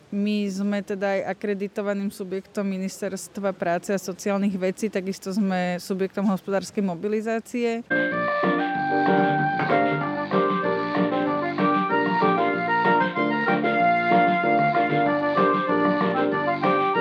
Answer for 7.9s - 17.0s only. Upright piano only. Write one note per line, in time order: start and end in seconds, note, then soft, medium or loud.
7.90 8.02 D4 medium
7.90 8.03 F4 medium
7.90 8.03 C5 medium
8.43 8.59 D4 medium
8.43 8.60 F4 medium
8.43 8.60 A#4 medium
8.90 8.96 D4 medium
8.90 8.96 G4 medium
8.90 8.96 A#4 medium
9.07 9.28 D4 medium
9.07 9.29 G4 medium
9.07 9.29 A#4 medium
9.69 9.86 D4 medium
9.69 9.86 G4 medium
9.69 9.86 C5 medium
10.32 10.43 D4 medium
10.32 10.43 G4 medium
10.32 10.44 A#4 medium
10.64 10.75 D4 medium
10.64 10.75 G4 medium
10.64 10.75 A#4 medium
10.95 11.01 D4 medium
10.95 11.01 G4 medium
10.95 11.01 A#4 medium
11.11 11.28 D4 medium
11.11 11.28 G4 medium
11.11 11.28 C5 medium
11.58 11.69 D4 medium
11.58 11.70 G4 medium
11.58 11.70 A#4 medium
11.89 12.01 D4 medium
11.89 12.01 G4 medium
11.89 12.01 A#4 medium
12.20 12.27 D4 medium
12.20 12.27 G4 medium
12.20 12.27 A4 medium
12.36 12.53 D4 medium
12.36 12.53 G4 medium
12.36 12.53 A#4 medium
12.85 12.96 D4 medium
12.85 12.96 F4 medium
12.85 12.96 A#4 medium
13.16 13.27 D4 medium
13.16 13.28 F4 medium
13.16 13.28 A#4 medium
13.47 13.53 D4 medium
13.47 13.54 F4 medium
13.47 13.54 A#4 medium
13.63 13.80 D4 medium
13.63 13.80 F4 medium
13.63 13.80 A#4 medium
14.10 14.22 D4 medium
14.10 14.22 F4 medium
14.10 14.22 A#4 medium
14.43 14.54 D4 medium
14.43 14.54 F4 medium
14.43 14.54 A#4 medium
14.75 14.80 D4 medium
14.75 14.81 F4 medium
14.75 14.81 A#4 medium
14.91 15.06 D4 medium
14.91 15.06 F4 medium
14.91 15.07 A#4 medium
15.38 15.49 D4 medium
15.38 15.49 G4 medium
15.38 15.49 A#4 medium
15.69 15.80 D4 medium
15.69 15.80 G4 medium
15.69 15.81 A#4 medium
16.00 16.06 D4 medium
16.00 16.06 G4 medium
16.00 16.06 A#4 medium
16.16 16.33 D4 medium
16.16 16.33 G4 medium
16.16 16.33 A#4 medium
16.63 16.75 D4 medium
16.63 16.75 G4 medium
16.63 16.75 C5 medium
16.95 17.01 D4 medium
16.95 17.01 G4 medium
16.95 17.01 A#4 medium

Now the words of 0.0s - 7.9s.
My sme teda aj akreditovaným subjektom Ministerstva práce a sociálnych vecí, takisto sme subjektom hospodárskej mobilizácie.